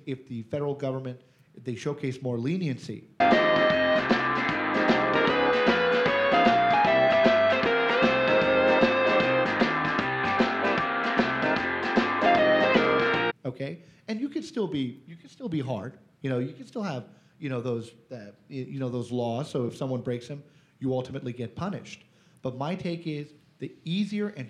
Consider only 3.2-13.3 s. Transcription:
Already playing: F3 G#3 C4 F5
3.20 D#4 G4
3.31 D#2 F2 D3 D#5, snare, closed hi-hat
3.56 F2 D3, kick, snare, closed hi-hat
3.70 F1 F2 C3, kick, closed hi-hat
3.95 C2 F2 C3, snare, closed hi-hat
4.09 C2 F2 D3, snare, closed hi-hat
4.35 F2 D3, snare, closed hi-hat
4.49 G#1 F2 D#3, kick, closed hi-hat
4.74 F2 D#3 F3 G#3 C4 D#4 G4, snare, closed hi-hat
4.88 C2 F2 D3, snare, closed hi-hat
5.13 F2 D3 A#4, kick, snare, closed hi-hat
5.25 C#2 C#3 F3 G#3 B3 C#4 D#4 G#4 A#4, kick, snare, closed hi-hat
5.30 B4
5.52 C#3 G#3, snare, closed hi-hat
5.66 F2 C#3 A#3 B4, snare, closed hi-hat
5.92 C#3 A#3, snare, closed hi-hat
6.05 G#2 C#3 B3 C#5, kick, snare, closed hi-hat
6.31 F2 C#3 F3 B3 C#4 D#4 G#4 F5, snare, closed hi-hat
6.45 B1 C#3 A#3, snare, closed hi-hat
6.71 C#3 A#3 G#5, kick, snare, closed hi-hat
6.84 C2 C3 G3 A#3 C4 E4 G4 E5, kick, snare, closed hi-hat
7.09 G2 C3 G3 E5, snare, closed hi-hat
7.23 G2 C3 A3, snare, closed hi-hat
7.49 C3 A3 C5, snare, closed hi-hat
7.63 E2 C3 A#3 A#4, kick, snare, closed hi-hat
7.88 C3 A#3 C5, snare, closed hi-hat
8.02 C2 C3 A3, snare, closed hi-hat
8.27 C3 F3 G#3 A3 C4 D#4 A#4, kick, snare, closed hi-hat
8.41 F1 F2 C3, kick, closed hi-hat
8.66 F2 C3, snare, closed hi-hat
8.80 G#1 F2 D3, snare, closed hi-hat
9.05 F2 D3 F3 G#3 C4 D#4 G4, snare, closed hi-hat
9.19 C2 F2 D#3, kick, snare, closed hi-hat
9.45 G#1 F2 D#3, snare, closed hi-hat
9.59 D#2 F2 D3, snare, closed hi-hat
9.84 F2 D3, kick, snare, closed hi-hat
9.98 C2 C3 G3, kick, closed hi-hat
10.24 G2 C3 G3, snare, closed hi-hat
10.38 G2 C3 A3, snare, closed hi-hat
10.62 C3 G3 A3 A#3 C4 E4 G4, snare, closed hi-hat
10.77 E2 C3 A#3, kick, closed hi-hat
11.03 C3 A#3, snare, closed hi-hat
11.17 C2 C3 A3, snare, closed hi-hat
11.42 C3 F3 G#3 A3 C4 D#4 A#4, kick, snare, closed hi-hat
11.56 F1 F2 C3, kick, snare, closed hi-hat
11.82 F2 C3, snare, closed hi-hat
11.96 G#1 F2 D3, snare, closed hi-hat
12.21 F2 D3 F3 G#3 C4 D#4 G4, snare, closed hi-hat
12.26 F5
12.35 C2 F2 D#3, kick, closed hi-hat
12.39 D#5
12.60 G#1 F2 D#3 C5, snare, closed hi-hat
12.74 C2 F2 D3 F3 G#3 C4 D#4 G#4 A#4, snare, closed hi-hat
12.99 F2 D3, kick, snare, closed hi-hat
13.13 A#1 A#2 F3, kick, closed hi-hat

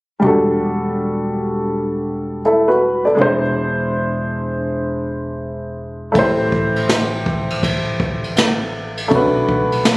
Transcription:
0.20 E1 G3 D4
0.24 F#4 A4
2.45 E4 A4
2.68 F#4 B4
3.05 A4 D5
3.15 E1 G#3 D4
3.19 E4 C5
6.12 A1 A3 E4, kick, ride
6.16 G4 C5
6.52 kick
6.76 ride
6.89 snare, hi-hat pedal, ride
7.26 kick
7.50 ride
7.63 kick, ride
8.00 kick
8.24 ride
8.37 snare, hi-hat pedal, ride
8.97 ride
9.08 B1 A3 C#4, kick, ride
9.13 F#4 B4
9.17 D4
9.49 kick
9.72 ride
9.85 snare, hi-hat pedal, ride

